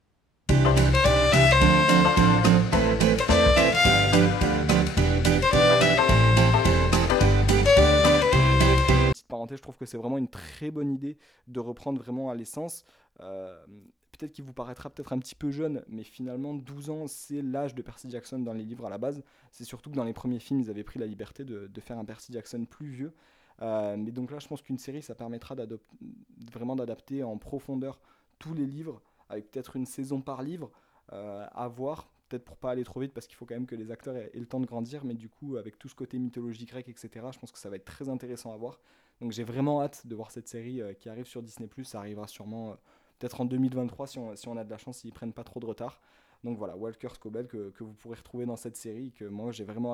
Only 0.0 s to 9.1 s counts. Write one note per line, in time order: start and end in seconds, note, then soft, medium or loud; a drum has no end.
0.49 0.94 C2 medium
0.49 0.69 C3 soft
0.49 0.69 E3 soft
0.49 0.69 D4 medium
0.49 0.69 G4 medium
0.49 kick soft
0.49 ride medium
0.65 0.75 D4 medium
0.65 0.75 E4 medium
0.65 0.75 G4 medium
0.65 0.76 C5 medium
0.76 0.87 C3 medium
0.76 0.88 E3 medium
0.76 0.88 D4 medium
0.76 0.88 G4 medium
0.76 hi-hat pedal medium
0.76 ride medium
0.94 1.06 C5 medium
0.94 ride soft
1.04 1.29 B1 medium
1.04 1.24 C3 medium
1.04 1.24 E3 medium
1.04 1.24 D4 medium
1.04 1.24 G4 medium
1.04 1.34 D5 medium
1.04 kick soft
1.04 ride medium
1.32 1.57 C2 medium
1.32 1.43 C3 medium
1.32 1.44 E3 medium
1.32 1.44 D4 medium
1.32 1.44 G4 medium
1.32 1.53 E5 loud
1.32 cross-stick medium
1.32 hi-hat pedal medium
1.32 ride medium
1.51 2.35 C5 medium
1.51 ride soft
1.60 2.06 D2 medium
1.60 1.80 D3 soft
1.60 1.80 F3 medium
1.60 1.80 C4 medium
1.60 1.81 D4 medium
1.60 1.81 A4 medium
1.60 kick soft
1.60 ride medium
1.88 1.99 D3 medium
1.88 2.00 F3 medium
1.88 2.00 C4 medium
1.88 2.00 D4 medium
1.88 2.00 A4 medium
1.88 hi-hat pedal medium
1.88 ride medium
2.05 2.42 D4 medium
2.05 2.42 F4 medium
2.05 2.42 A4 medium
2.05 2.42 C5 medium
2.16 2.62 A1 medium
2.16 2.36 D3 medium
2.16 2.36 F3 medium
2.16 2.36 C4 medium
2.16 2.36 D4 medium
2.16 2.36 A4 medium
2.16 kick soft
2.16 ride medium
2.44 2.55 D3 medium
2.44 2.56 F3 medium
2.44 2.56 C4 medium
2.44 2.56 D4 medium
2.44 2.56 A4 medium
2.44 cross-stick medium
2.44 hi-hat pedal medium
2.44 ride medium
2.72 3.18 A1 medium
2.72 2.92 E3 medium
2.72 2.92 A3 medium
2.72 2.92 C4 medium
2.72 2.88 C4 medium
2.72 2.92 E4 medium
2.72 2.88 E4 medium
2.72 2.88 A4 medium
2.72 2.92 B4 medium
2.72 2.88 B4 medium
2.72 kick soft
2.72 ride medium
3.00 3.11 E3 medium
3.00 3.12 A3 medium
3.00 3.12 C4 medium
3.00 3.12 E4 medium
3.00 3.12 B4 medium
3.00 hi-hat pedal medium
3.00 ride medium
3.18 3.24 C5 medium
3.18 ride medium
3.28 3.74 E2 medium
3.28 3.48 E3 medium
3.28 3.48 A3 medium
3.28 3.44 C4 medium
3.28 3.48 C4 medium
3.28 3.48 E4 medium
3.28 3.44 E4 soft
3.28 3.44 A4 soft
3.28 3.48 B4 medium
3.28 3.44 C5 medium
3.28 3.58 D5 medium
3.28 kick soft
3.28 snare soft
3.46 kick medium
3.56 3.67 E3 medium
3.56 3.68 A3 medium
3.56 3.68 C4 medium
3.56 3.68 E4 medium
3.56 3.68 B4 medium
3.56 3.73 E5 medium
3.56 cross-stick medium
3.56 hi-hat pedal medium
3.56 ride medium
3.74 4.10 F5 loud
3.74 ride soft
3.84 4.30 G1 medium
3.84 4.04 D3 soft
3.84 4.04 F3 medium
3.84 4.04 B3 medium
3.84 4.04 D4 medium
3.84 4.05 G4 medium
3.84 kick soft
3.84 ride medium
4.12 4.24 D3 medium
4.12 4.24 F3 medium
4.12 4.24 B3 medium
4.12 4.54 D4 medium
4.12 4.24 D4 medium
4.12 4.54 F4 medium
4.12 4.54 G4 soft
4.12 4.24 G4 medium
4.12 4.54 B4 medium
4.12 hi-hat pedal medium
4.12 ride medium
4.41 4.86 D2 medium
4.41 4.60 D3 medium
4.41 4.60 F3 soft
4.41 4.60 B3 medium
4.41 4.61 D4 medium
4.41 4.61 G4 medium
4.41 kick soft
4.41 ride medium
4.69 4.80 D3 medium
4.69 4.80 F3 medium
4.69 4.80 B3 medium
4.69 4.80 D4 medium
4.69 4.80 G4 medium
4.69 cross-stick medium
4.69 hi-hat pedal medium
4.69 ride medium
4.86 ride soft
4.97 5.42 E1 medium
4.97 5.16 E3 soft
4.97 5.16 B3 medium
4.97 5.17 D4 medium
4.97 5.17 G4 medium
4.97 kick soft
4.97 ride medium
5.25 5.36 E3 medium
5.25 5.36 B3 medium
5.25 5.36 D4 medium
5.25 5.36 G4 medium
5.25 hi-hat pedal medium
5.25 ride medium
5.42 5.52 C5 medium
5.42 ride soft
5.52 5.98 B1 medium
5.52 5.72 E3 medium
5.52 5.72 B3 medium
5.52 5.72 D4 medium
5.52 5.72 G4 medium
5.52 5.83 D5 medium
5.52 kick soft
5.52 ride medium
5.70 5.79 D4 medium
5.70 5.80 E4 medium
5.70 5.80 G4 medium
5.70 5.80 B4 medium
5.81 5.92 E3 medium
5.81 5.92 B3 medium
5.81 5.92 D4 medium
5.81 5.92 G4 medium
5.81 5.99 E5 medium
5.81 cross-stick medium
5.81 hi-hat pedal medium
5.81 ride medium
5.98 6.07 C4 medium
5.98 6.08 E4 medium
5.98 6.08 G4 medium
5.98 6.08 A4 medium
5.98 6.82 C5 medium
6.08 6.54 A1 medium
6.08 6.28 E3 medium
6.08 6.28 G3 soft
6.08 6.28 C4 medium
6.08 6.28 E4 medium
6.08 6.28 A4 medium
6.08 kick soft
6.08 ride medium
6.36 6.47 E3 medium
6.36 6.48 G3 medium
6.36 6.48 C4 medium
6.36 6.48 E4 medium
6.36 6.48 A4 medium
6.36 hi-hat pedal medium
6.36 ride medium
6.53 6.63 C4 medium
6.53 6.63 E4 medium
6.53 6.64 G4 medium
6.53 6.63 A4 medium
6.64 7.10 E1 medium
6.64 6.84 E3 medium
6.64 6.84 G3 medium
6.64 6.84 C4 medium
6.64 6.84 E4 medium
6.64 6.84 A4 medium
6.64 kick soft
6.64 ride medium
6.92 7.03 E3 medium
6.92 7.03 G3 medium
6.92 7.04 C4 medium
6.92 7.04 E4 medium
6.92 7.04 A4 medium
6.92 cross-stick medium
6.92 hi-hat pedal medium
6.92 ride medium
7.09 7.19 B3 medium
7.09 7.19 D4 medium
7.09 7.20 G4 medium
7.09 7.20 B4 medium
7.09 ride soft
7.20 7.65 G1 medium
7.20 7.40 D3 medium
7.20 7.40 G3 medium
7.20 7.40 B3 medium
7.20 7.40 D4 medium
7.20 7.40 G4 medium
7.20 kick soft
7.20 ride medium
7.48 7.59 D3 medium
7.48 7.60 G3 medium
7.48 7.60 B3 medium
7.48 7.60 D4 medium
7.48 7.60 G4 medium
7.48 hi-hat pedal medium
7.48 ride medium
7.65 7.79 C#5 loud
7.65 ride soft
7.76 8.21 D2 medium
7.76 7.96 D3 medium
7.76 7.96 G3 medium
7.76 7.96 B3 medium
7.76 7.96 D4 medium
7.76 7.96 G4 medium
7.76 8.23 D5 medium
7.76 kick soft
7.76 ride medium
8.04 8.15 D3 medium
8.04 8.15 G3 medium
8.04 8.19 B3 medium
8.04 8.15 B3 medium
8.04 8.20 D4 medium
8.04 8.16 D4 medium
8.04 8.20 G4 medium
8.04 8.16 G4 medium
8.04 8.20 B4 medium
8.04 cross-stick medium
8.04 hi-hat pedal medium
8.04 ride medium
8.22 8.33 B4 medium
8.22 ride soft
8.32 8.77 C2 medium
8.32 8.52 C3 medium
8.32 8.52 G3 soft
8.32 8.52 B3 medium
8.32 8.52 E4 medium
8.32 8.52 G4 medium
8.32 9.13 C5 medium
8.32 kick soft
8.32 ride medium
8.60 8.71 C3 medium
8.60 8.71 G3 medium
8.60 8.71 B3 medium
8.60 8.72 E4 medium
8.60 8.72 G4 medium
8.60 hi-hat pedal medium
8.60 ride medium
8.78 ride soft
8.88 9.12 C2 medium
8.88 9.08 C3 medium
8.88 9.08 G3 medium
8.88 9.08 B3 medium
8.88 9.08 E4 medium
8.88 9.08 G4 medium
8.88 kick soft
8.88 ride medium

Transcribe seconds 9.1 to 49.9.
petite parenthèse, je trouve que c'est vraiment une très bonne idée de reprendre vraiment à l'essence. Euh, peut-être qu'il vous paraîtra peut-être un petit peu jeune, mais finalement 12 ans c'est l'âge de Percy Jackson dans les livres à la base. C'est surtout que dans les premiers films ils avaient pris la liberté de, faire un Percy Jackson plus vieux. Euh, mais donc là je pense qu'une série ça permettra vraiment d'adapter en profondeur tous les livres, avec peut-être une saison par livre, euh, à voir peut-être pour pas aller trop vite parce qu'il faut quand même que les acteurs aient, le temps de grandir, mais du coup avec tout ce côté mythologie grecque, etc., je pense que ça va être très intéressant à voir. Donc j'ai vraiment hâte de voir cette série euh, qui arrive sur Disney⁇ ça arrivera sûrement peut-être en 2023 si on, si on, a de la chance, s'ils prennent pas trop de retard. Donc voilà, Walker Scobell que, vous pourrez retrouver dans cette série, que moi j'ai vraiment